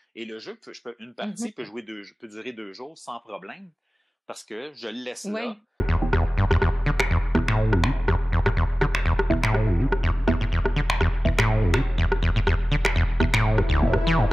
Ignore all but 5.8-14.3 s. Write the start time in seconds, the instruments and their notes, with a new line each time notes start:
Already playing: sub bass E1
5.89 acid bass E2
6.02 synth stab B3 E4 G5
6.13 acid bass E2, cross-stick
6.37 acid bass G2
6.51 acid bass E2, cross-stick
6.62 sub bass E1, acid bass E2, cross-stick
6.86 acid bass D3
7.00 finger snap, cross-stick
7.11 acid bass E2
7.35 acid bass D2, synth stab B3 E4 E5, cross-stick
7.48 acid bass A2, finger snap
7.73 acid bass E2, cross-stick
7.84 acid bass D3, finger snap
8.08 acid bass E2, cross-stick
8.32 acid bass E2
8.46 acid bass A2, cross-stick
8.57 acid bass E2
8.81 acid bass D3, cross-stick
8.95 finger snap
9.06 acid bass E2
9.19 cross-stick
9.30 acid bass D2, synth stab B3 E4 E5
9.43 acid bass A2, finger snap
9.54 cross-stick
9.68 acid bass E2
9.79 acid bass D3
9.92 cross-stick
10.03 acid bass E2
10.27 acid bass E2, synth stab B3 E4 E5, cross-stick
10.41 acid bass A2
10.52 acid bass E2
10.65 cross-stick
10.76 acid bass D3
10.90 finger snap
11.01 acid bass E2, cross-stick
11.25 acid bass D2, synth stab B3 E4 E5
11.38 acid bass A2, finger snap, cross-stick
11.63 acid bass E2
11.74 acid bass D3, finger snap, cross-stick
11.98 acid bass E2
12.12 cross-stick
12.23 acid bass E2
12.36 acid bass A2
12.47 acid bass E2, cross-stick
12.71 acid bass D3
12.85 finger snap, cross-stick
12.96 acid bass E2
13.20 acid bass D2, synth stab B3 E4 E5, cross-stick
13.34 acid bass A2, finger snap
13.45 swell
13.58 acid bass E2, cross-stick
13.69 acid bass D2
13.82 acid bass E1, synth stab B3 E4 G5
13.93 acid bass E3, cross-stick
14.07 acid bass E3
14.18 acid bass G2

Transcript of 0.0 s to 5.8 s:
Et le jeu, je peux, une partie mm-hmm. peut jouer deux, peut durer deux jours sans problème parce que je le laisse là.